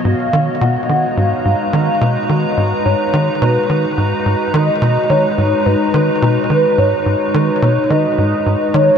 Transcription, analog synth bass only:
\new Staff \with { instrumentName = "Analog synth bass" } { \clef bass \time 4/4 \key gis \dorian \tempo 4 = 107 gis,8 dis8 b,8 dis8 gis,8 gis,8 dis8 b,8 | dis8 gis,8 gis,8 dis8 b,8 dis8 gis,8 gis,8 | dis8 b,8 dis8 gis,8 gis,8 dis8 b,8 dis8 | gis,8 gis,8 dis8 b,8 dis8 gis,8 gis,8 dis8 | }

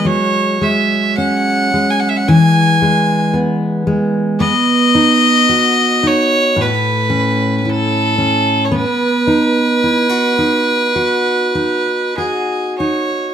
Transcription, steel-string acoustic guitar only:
\new Staff \with { instrumentName = "Steel-string acoustic guitar" } { \time 4/4 \key b \mixolydian \tempo 4 = 55 fis8 gis8 cis'8 gis8 e8 gis8 b8 gis8 | b8 dis'8 fis'8 dis'8 a,8 cis'8 e'8 cis'8 | b8 dis'8 e'16 fis'16 dis'8 fis'8 dis'8 fis'8 dis'8 | }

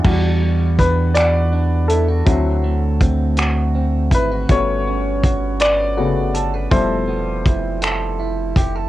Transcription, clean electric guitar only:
\new Staff \with { instrumentName = "Clean electric guitar" } { \time 6/8 \key g \lydian \tempo 4. = 54 <e fis'>8 g8 d'8 fis'8 d'8 e'16 fis'16 | <d fis'>8 a8 c'8 fis'8 c'8 e'16 fis'16 | <g b'>8 cis'8 fis'8 b'8 fis'8 a'16 b'16 | <f a'>8 b8 e'8 a'8 e'8 g'16 a'16 | }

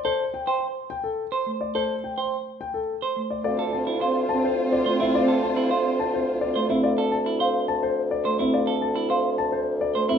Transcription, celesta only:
\new Staff \with { instrumentName = "Celesta" } { \time 3/4 \key c \mixolydian \tempo 4 = 106 r8. g''16 r2 | r8. g''16 r2 | \key d \minor f''16 r8. f''16 r4. r16 | f''16 r8. f''16 r4. r16 |
f''16 r8. f''16 r4. r16 | f''16 r8. f''16 r4. r16 | }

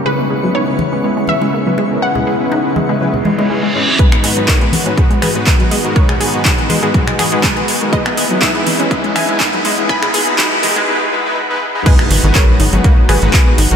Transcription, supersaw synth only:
\new Staff \with { instrumentName = "Supersaw synth" } { \time 4/4 \key gis \minor \tempo 4 = 122 <cis gis b cis' e' b'>8 <cis gis b cis' e' b'>16 <cis gis b cis' e' b'>8 <cis gis b cis' e' b'>16 r16 <cis gis b cis' e' b'>16 <cis gis b cis' e' b'>16 r16 <cis gis b cis' e' b'>16 <cis gis b cis' e' b'>16 r16 <cis gis b cis' e' b'>16 r16 <cis gis b cis' e' ais'>16 | <cis gis b cis' e' b'>8 <cis gis b cis' e' b'>16 <cis gis b cis' e' b'>8 <cis gis b cis' e' b'>16 r16 <cis gis b cis' e' b'>16 <cis gis b cis' e' b'>16 r8 <cis gis b cis' e' b'>16 <cis gis b cis' e' b'>16 r16 <gis, gis b cis' e' cis''>16 r16 | <gis, gis b dis' fis' b'>8 <gis, gis b dis' fis' b'>16 <gis, gis b dis' fis' b'>8 <gis, gis b dis' fis' b'>16 r16 <gis, gis b dis' fis' b'>16 <gis, gis b dis' fis' b'>16 r16 <gis, gis b dis' fis' b'>16 <gis, gis b dis' fis' b'>16 r16 <gis, gis b dis' fis' b'>16 r16 <gis, gis b dis' fis' ais'>16 | <gis, gis b dis' fis'>8 <gis, gis b dis' fis' b'>16 <gis, gis b dis' fis' b'>8 <gis, gis b dis' fis' b'>16 r16 <gis, gis b dis' fis' b'>16 <gis, gis b dis' fis' b'>16 r16 <gis, gis b dis' fis' b'>16 <gis, gis b dis' fis' b'>16 r16 <gis, gis b dis' fis' b'>16 r16 <gis b dis' fis' ais'>16 |
<b dis' e' b'>8 <gis b dis' e' b'>16 <gis b dis' e' b'>8 <gis b dis' e' b'>16 r16 <gis b dis' e' b'>16 <gis b dis' e' b'>16 r16 <gis b dis' e' b'>16 <gis b dis' e' b'>16 r16 <gis b dis' e' b'>16 r16 <gis b dis' e' gis'>16 | <b dis' e' b'>8 <gis b dis' e' b'>16 <gis b dis' e' b'>8 <gis b dis' e' b'>16 r16 <gis b dis' e' b'>16 <gis b dis' e' b'>16 r16 <gis b dis' e' b'>16 <gis b dis' e' b'>16 r16 <gis b dis' e' b'>16 r16 <gis, gis b dis' e' gis'>16 | <gis, gis b dis' fis' b'>8 <gis, gis b dis' fis' b'>16 <gis, gis b dis' fis' b'>8 <gis, gis b dis' fis' b'>16 r16 <gis, gis b dis' fis' b'>16 <gis, gis b dis' fis' b'>16 r16 <gis, gis b dis' fis' b'>16 <gis, gis b dis' fis' b'>16 r16 <gis, gis b dis' fis' b'>16 r16 <gis, gis b dis' fis' ais'>16 | }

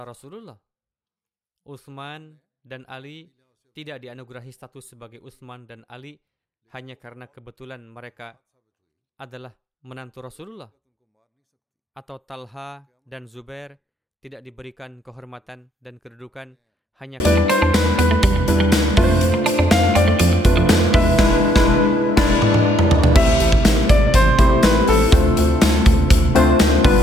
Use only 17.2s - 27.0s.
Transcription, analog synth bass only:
\new Staff \with { instrumentName = "Analog synth bass" } { \clef bass \time 4/4 \key a \minor \tempo 4 = 122 e,8 r16 e,16 e,8 e,8 e,8 e,8 d,8 f,8~ | f,8 r16 f,16 f,8 f,8 f,8 f,8 f,8 e,8 | e,,8 r16 e,,8 r8. e,,8 r4. | a,,8 a,,8 a,,8 a,,8 a,,8 a,,8 a,,8 a,,8 |
d,8 d,8 d,8 d,8 d,8 d,8 d,8 g,,8 | }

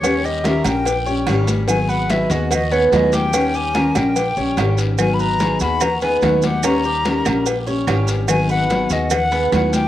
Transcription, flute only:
\new Staff \with { instrumentName = "Flute" } { \time 4/4 \key gis \minor \tempo 4 = 145 cis''8 dis''8 e''8 g''2 r8 | gis''8 fis''8 e''8 dis''8 dis''8 cis''8 dis''8 g''8~ | g''8 gis''4 g''2 r8 | \tuplet 3/2 { gis''8 b''16 ais''8.~ } ais''8 b''8 ais''8 gis''8 fis''8 fis''8 |
ais''2 r2 | gis''8 fis''4 dis''8 fis''4 fis''8 g''8 | }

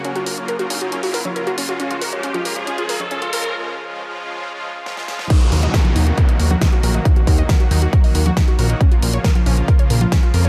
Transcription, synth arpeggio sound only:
\new Staff \with { instrumentName = "Synth arpeggio sound" } { \time 4/4 \key ees \minor \tempo 4 = 137 des'16 ges'16 bes'16 des''16 bes'16 ges'16 des'16 ges'16 des'16 ges'16 bes'16 des''16 bes'16 ges'16 des'16 ges'16 | des'16 f'16 bes'16 des''16 des'16 f'16 bes'16 des''16 des'16 f'16 bes'16 des''16 des'16 f'16 bes'16 des''16 | r1 | ees'16 ges'16 bes'16 ees''16 bes'16 ges'16 ees'16 ges'16 bes'16 ees''16 bes'16 ges'16 ees'16 ges'16 bes'16 ees''16 |
ees'16 ges'16 bes'16 ees''16 bes'16 ges'16 ees'16 ges'16 bes'16 ees''16 bes'16 ges'16 ees'16 ges'16 bes'16 ees''16 | des'16 f'16 bes'16 des''16 bes'16 f'16 des'16 f'16 bes'16 des''16 bes'16 f'16 des'16 f'16 bes'16 des''16 | }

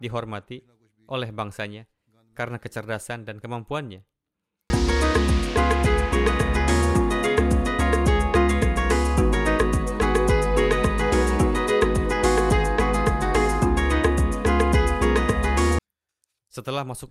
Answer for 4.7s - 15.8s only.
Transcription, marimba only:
\new Staff \with { instrumentName = "Marimba" } { \time 4/4 \key cis \mixolydian \tempo 4 = 108 <gis b cis' eis'>16 r8 <gis b cis' eis'>8. <gis b cis' eis'>8 r8 <gis b cis' eis'>16 r8. <gis b cis' eis'>16 r16 | <gis b cis' eis'>16 r8 <gis b cis' eis'>8. <gis b cis' eis'>8 r8 <gis b cis' eis'>16 r8. <gis b cis' eis'>16 r16 | <gis b dis' fis'>16 r8 <gis b dis' fis'>8. <gis b dis' fis'>8 r8 <gis b dis' fis'>16 r8. <gis b dis' fis'>16 r16 | <gis b dis' fis'>16 r8 <gis b dis' fis'>8. <gis b dis' fis'>8 r8 <gis b dis' fis'>16 r8. <gis b dis' fis'>16 r16 |
<gis b cis' eis'>16 r8 <gis b cis' eis'>8. <gis b cis' eis'>8 r8 <gis b cis' eis'>16 r8. <gis b cis' eis'>16 r16 | }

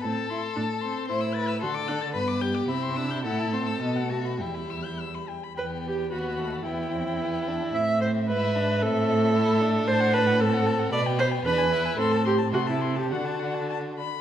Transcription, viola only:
\new Staff \with { instrumentName = "Viola" } { \time 2/4 \key e \minor \tempo 4 = 112 c'8 e'8 d'8 c'8 | e'4 fis'8 d'8 | b4 c'8 d'8 | e'8 c'8 b8 a8 |
g4. r8 | b'8 g'8 fis'4 | e'2 | e''8 c''8 b'4 |
a'2 | \key d \mixolydian c''8 b'8 a'4 | d''8 c''8 b'4 | a'8 g'8 fis'16 e'8 g'16 |
fis'4. r8 | }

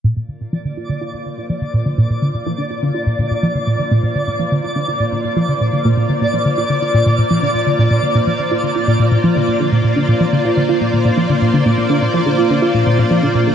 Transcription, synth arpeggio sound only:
\new Staff \with { instrumentName = "Synth arpeggio sound" } { \clef bass \time 4/4 \key bes \major \tempo 4 = 124 bes,16 bes,16 d16 bes,16 f16 d16 f'16 d16 f'16 bes,16 bes,16 bes,16 f16 d16 bes,16 d16 | bes,16 bes,16 d16 bes,16 f16 d16 f'16 d16 f'16 bes,16 bes,16 bes,16 f16 d16 bes,16 d16 | bes,16 bes,16 d16 bes,16 f16 d16 f'16 d16 f'16 bes,16 bes,16 bes,16 f16 d16 bes,16 d16 | bes,16 bes,16 d16 bes,16 f16 d16 f'16 d16 f'16 bes,16 bes,16 bes,16 f16 d16 bes,16 d16 |
bes,16 bes,16 d16 bes,16 f16 d16 f'16 d16 f'16 bes,16 bes,16 bes,16 f16 d16 bes,16 d16 | bes,16 bes,16 d16 bes,16 f16 d16 f'16 d16 f'16 bes,16 bes,16 bes,16 f16 d16 bes,16 d16 | bes,16 bes,16 d16 bes,16 f16 d16 f'16 d16 f'16 bes,16 bes,16 bes,16 f16 d16 bes,16 d16 | }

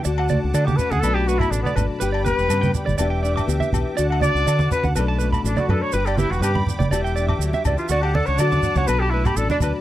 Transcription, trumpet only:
\new Staff \with { instrumentName = "Trumpet" } { \time 4/4 \key d \major \tempo 4 = 122 r4 d'16 g'16 b'16 gis'16 a'16 g'16 fis'16 e'16 d'16 b16 r8 | r8 b'4 g'8 r2 | r8 d''4 b'8 r4 d'16 fis'16 a'16 cis''16 | b'16 g'16 e'16 fis'16 g'8 r2 r16 f'16 |
fis'16 g'16 a'16 cis''16 d''8. cis''16 b'16 g'16 e'16 g'16 a'16 d'16 r8 | }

